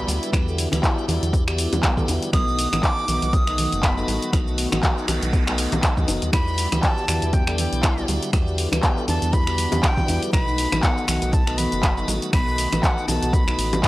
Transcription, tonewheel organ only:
Already playing: B3 E4 F#4 G4 D5
0.33 B3 E4 F#4 G4 D5
0.72 B3 E4 F#4 G4 D5
1.08 B3 E4 F#4 G4 D5
1.47 B3 E4 F#4 G4 D5
1.97 B3 E4 F#4 G4 D5
2.33 B3 D#4 F#4 A4 D#5
2.72 B3 D#4 F#4 A4 D#5
3.08 B3 D#4 F#4 A4 D#5
3.47 B3 D#4 F#4 A4 D#5
3.97 B3 D#4 F#4 A4 D#5
4.33 B3 D#4 F#4 A4 D#5
4.72 B3 D#4 F#4 A4 D#5
5.08 B3 D#4 F#4 A4 D#5
5.47 B3 D#4 F#4 A4 D#5
5.97 B3 D#4 F#4 A4 D#5
6.33 B3 E4 F#4 G4 D5
6.72 B3 E4 F#4 G4 D5
7.08 B3 E4 F#4 G4 D5
7.47 B3 D4 E4 G4 D5
7.98 B3 E4 F#4 G4 D5
8.33 B3 E4 F#4 G4 D5
8.72 B3 E4 F#4 G4 D5
9.08 B3 E4 F#4 G4 D5
9.48 B3 E4 F#4 G4 D5
9.97 B3 E4 F#4 G4 D5
10.33 B3 D#4 F#4 A4 D#5
10.72 B3 D#4 F#4 A4 D#5
11.08 B3 D#4 F#4 A4 D#5
11.47 B3 D#4 F#4 A4 D#5
11.97 B3 D#4 F#4 A4 D#5
12.33 B3 D#4 F#4 A4 D#5
12.72 B3 D#4 F#4 A4 D#5
13.08 B3 D#4 F#4 A4 D#5
13.47 B3 D#4 F#4 A4 D#5

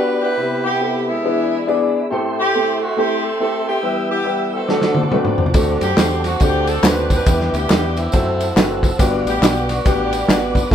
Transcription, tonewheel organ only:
Already playing: G4 D5 F#5 B5
0.37 B4 E5 B5
1.24 G#4 D5
2.10 A4 E5 G5 C6
3.83 B4 E6
4.67 C5 F#5 A5 D6
7.26 B4 E5 G5 D6
8.12 C5 F#5 A5 E6
8.98 B4 D5 F#5 D6

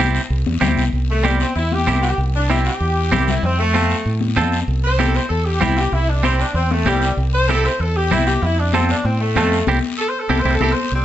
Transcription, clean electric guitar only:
0.00 C4 E4 G4
0.61 C4 E4 G4
1.24 C4 E4 G4
1.87 C4 E4 G4
2.50 C4 E4 G4
3.12 C4 E4 G4
3.74 C4 F4 A4
4.36 C4 F4 A4
4.99 C4 E4 G4
5.61 C4 E4 G4
6.23 C4 E4 G4
6.86 C4 E4 G4
7.49 C4 E4 G4
8.11 C4 E4 G4
8.74 C4 F4 A4
9.36 C4 F4 A4
9.68 C4 E4 G4
10.30 C4 E4 G4
10.45 C4 E4 G4
10.61 C4 E4 G4

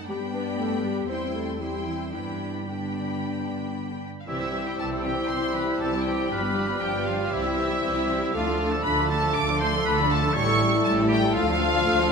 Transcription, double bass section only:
0.09 G2
1.09 E2
2.13 G2
4.28 C2
4.79 C2
5.30 C2
5.80 C2
6.32 G1
6.82 G1
7.33 C2
7.84 C2
8.35 D2
8.86 D2
9.37 D2
9.87 D2
10.37 A1
10.87 A1
11.36 D2
11.85 D2

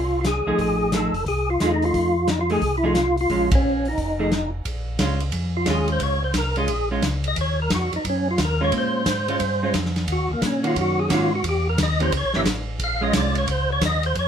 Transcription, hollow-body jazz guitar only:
0.47 F3 A3 D#4 G#4
0.93 F3 A3 D#4 G#4
1.61 A3 D#4 G#4
2.50 F3 A3 D#4 G#4
2.83 F3 A3 D#4 G#4
3.30 F3 G#3 C#4
4.19 F3 A3 D#4 G#4
5.00 G#3 C#4 F4
5.66 G#3 C#4 F4
6.57 G#3 C#4 F4
6.91 G#3 C#4 F4
8.61 G#3 C#4 F4
9.28 G#3 C#4 F4
9.63 G#3 C#4 F4
10.63 D#3 A#3 C#4 F#4
11.09 D#3 A#3 C#4 F#4
12.00 E3 A#3 C#4 G4
12.35 E3 A#3 C#4 G4
13.01 G#3 C#4 F4

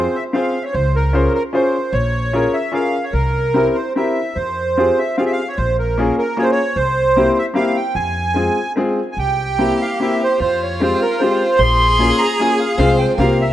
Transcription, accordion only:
Already playing: C5
0.15 E5
0.33 F5
0.62 C#5 E5
0.73 C5
0.96 A#4
1.34 A#4
1.55 C5
1.93 C#5
2.54 E5
2.74 F5
3.04 C#5
3.13 A#4
3.75 C5
3.96 E5
4.35 C5
4.99 E5
5.17 F5
5.25 E5
5.32 F5
5.48 C#5
5.57 C5
5.79 A#4
6.18 A#4
6.38 C#5
6.43 C5
6.52 C#5
6.76 C5
7.38 E5
7.55 F5
7.76 G5
7.95 G#5
9.12 G#5
9.19 G5
9.81 F5
10.01 E5
10.23 C5
10.41 C5
10.63 C#5
10.83 C5
11.02 A#4
11.19 C5
11.58 C6
12.18 A#5
12.39 G#5
12.60 F5
12.77 F5
12.98 G5
13.18 F5
13.41 E5

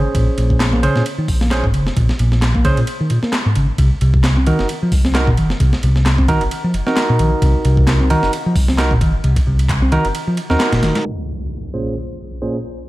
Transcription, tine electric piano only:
Already playing: C#4 G#4 C5
0.83 C#4 G#4 C5
1.51 C#4 G#4 C5
2.65 C#4 G#4 C5
4.47 D#4 F#4 A#4
5.15 D#4 F#4 A#4
6.28 D#4 F#4 A#4
6.87 D#4 F#4 A#4
8.10 D#4 F#4 A#4
8.78 D#4 F#4 A#4
9.92 D#4 F#4 A#4
10.50 D#4 F#4 A#4
11.74 A#2 C#4 G#4 C5
12.42 A#2 C#4 G#4 C5

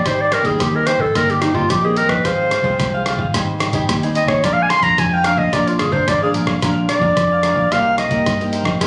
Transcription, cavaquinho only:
0.05 G4 C5 D#5 G#5
0.32 G4 C5 D#5 G#5
0.45 G4 C5 D#5 G#5
0.75 C5 D#5 G#5
0.87 G4 C5 D#5 G#5
0.99 C5 D#5 G#5
1.15 D#4 G4 C5 D#5
1.54 D#4 G4 C5 D#5
1.70 D#4 G4 C5 D#5
1.84 G4 C5 D#5
1.96 D#4 G4 C5 D#5
2.09 G4 C5 D#5
2.24 F4 G#4 C5 F5
2.51 F4 G#4 C5 F5
2.64 F4 G#4 C5 F5
2.94 G#4 C5 F5
3.06 F4 G#4 C5 F5
3.19 G#4 C5 F5
3.35 C5 D#5 G#5
3.74 G4 C5 D#5 G#5
3.89 G4 C5 D#5 G#5
4.03 C5 D#5 G#5
4.15 G4 C5 D#5 G#5
4.28 C5 D#5 G#5
4.43 D4 A#4 F5 G#5
4.69 D4 A#4 F5 G#5
4.82 D4 A#4 F5 G#5
5.12 A#4 F5 G#5
5.24 D4 A#4 F5 G#5
5.37 A#4 F5 G#5
5.53 D4 A#4 F5 G#5
5.92 D4 A#4 F5 G#5
6.08 D4 A#4 F5 G#5
6.22 A#4 F5 G#5
6.34 D4 A#4 F5 G#5
6.46 A#4 F5 G#5
6.62 D4 A#4 F5 G#5
6.88 D4 A#4 F5 G#5
7.01 D4 A#4 F5 G#5
7.31 A#4 F5 G#5
7.43 D4 A#4 F5 G#5
7.56 A#4 F5 G#5
7.71 D#4 A#4 C5 D#5
8.11 D#4 A#4 C5 D#5
8.26 D#4 A#4 C5 D#5
8.40 A#4 C5 D#5
8.52 D#4 A#4 C5 D#5
8.65 A#4 C5 D#5
8.81 G#4 A#4 D#5 G#5

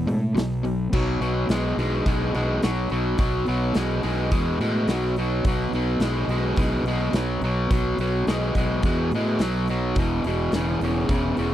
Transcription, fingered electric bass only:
0.06 A2
0.35 B1
0.92 B1
1.20 B1
1.49 B1
1.77 B1
2.06 B1
2.35 B1
2.64 B1
2.91 B1
3.19 B1
3.48 B1
3.75 B1
4.04 B1
4.32 E2
4.59 A2
4.87 B1
5.45 B1
5.71 B1
5.99 B1
6.28 B1
6.57 B1
6.83 B1
7.13 B1
7.41 B1
7.71 B1
7.98 B1
8.27 B1
8.55 B1
8.83 E2
9.11 A2
9.39 B1
9.96 E1
10.24 E1
10.53 E1
10.80 E1
11.09 E1
11.38 E1

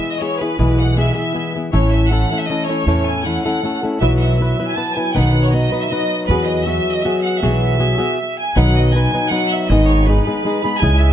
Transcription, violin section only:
Already playing: E5
0.11 D#5
0.21 C#5
0.40 B4
0.79 F#5
0.98 E5
1.16 E5
1.73 C#5
1.93 E5
2.10 F#5
2.38 E5
2.47 D#5
2.67 C#5
3.05 G#5
3.24 F#5
3.43 F#5
4.00 E5
4.16 E5 F#5
4.67 G#5
4.75 A5
4.95 G#5
5.14 F#5
5.44 C#5
5.52 D#5
5.81 E5
5.90 D#5
6.27 B4
6.46 D#5
6.64 E5
6.93 D#5
7.02 E5
7.22 F#5
7.40 E5
8.39 G#5
8.57 F#5
8.76 D#5
8.94 G#5
9.30 F#5
9.49 E5
9.69 D#5
9.87 C#5
10.05 B4
10.62 B5
10.78 G#5
10.99 E5

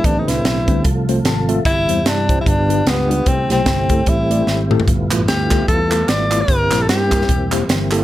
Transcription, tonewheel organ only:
Already playing: B3
0.04 D3 A3 C4 G4
0.84 C3 F3 F4 A4
1.65 C3 E3 G3 E4 G4
2.45 B3 D4 F4
3.26 A3 C4 E4
4.89 B3 F4
6.48 A#3 C4 G4

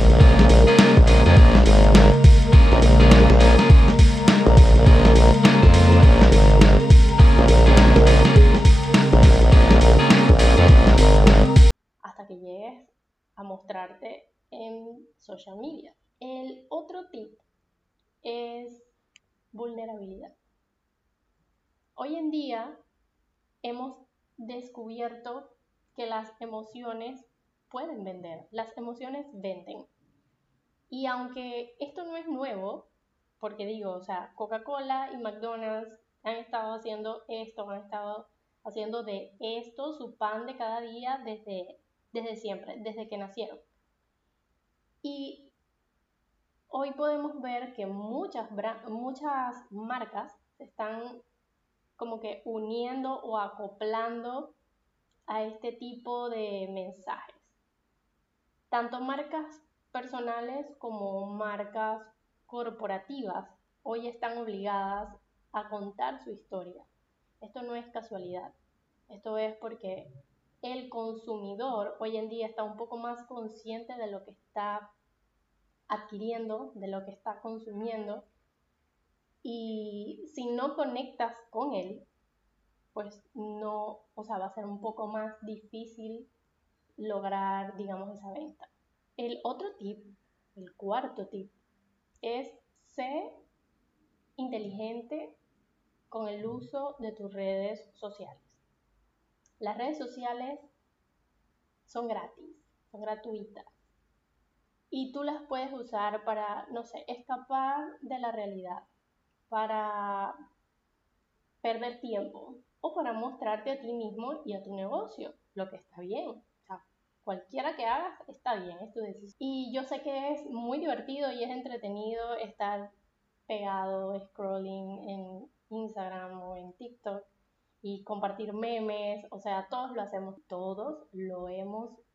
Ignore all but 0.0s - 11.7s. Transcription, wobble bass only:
Already playing: A#1
0.21 A#1
0.50 A#1
0.97 A#1
1.26 F2
1.37 A#1
1.66 G#1
2.72 A#1
2.82 A#1
3.30 A#1
4.46 A#1
4.87 A#1
5.63 F2
6.03 A#1
6.32 G#1
7.38 A#1
7.48 A#1
7.96 A#1
9.13 A#1
9.53 A#1
9.82 A#1
10.29 A#1
10.58 F2
10.69 A#1
10.98 G#1

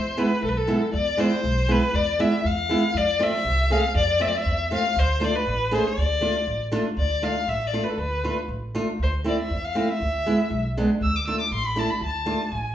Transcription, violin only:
Already playing: C5
0.18 B4
0.44 A4
0.49 B4
0.57 A4
0.94 D5
1.20 C5
1.71 B4
1.95 D5
2.21 E5
2.46 F5
2.97 D5
3.23 E5
3.73 F5
3.97 D5
4.21 E5
4.28 D5
4.37 E5
4.74 F5
4.99 C5
5.24 D5
5.35 B4
5.75 C5
5.86 D5
6.98 D5
7.23 F5
7.49 E5
7.67 D5
7.84 B4
7.90 A4
7.99 B4
9.03 C5
9.28 D5
9.41 E5
9.65 F5
9.81 F5
9.88 E5
11.03 E6
11.16 D6
11.27 E6
11.40 D6
11.54 C6
11.66 B5
11.79 A5
11.90 B5
12.04 A5
12.42 G#5

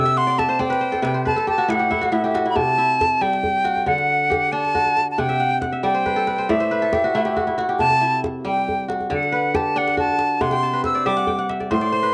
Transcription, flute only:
Already playing: E6
0.17 C6
0.39 A5
0.60 G5
1.27 A5
1.49 A5
1.70 F#5
2.13 E5
2.50 B5
2.56 A5
3.22 G5
3.88 F#5
4.52 A5
5.11 A5
5.20 G5
5.85 G5
6.50 E5
7.79 A5
8.45 G5
9.13 F#5
9.55 A5
9.78 F#5
9.99 A5
10.41 C6
10.85 E6
11.07 D6
11.71 C6

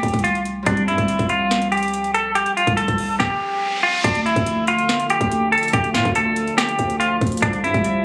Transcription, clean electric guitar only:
Already playing: G4
0.24 F4
0.67 D4
0.88 E4
1.30 F4
1.72 G4
2.14 A4
2.35 G4
2.57 F4
2.77 A4
3.20 G4
3.83 F4
4.04 D4
4.26 E4
4.68 F4
5.10 G4
5.52 A4
5.73 G4
5.94 F4
6.16 A4
6.58 G4
7.00 F4
7.42 D4
7.64 E4

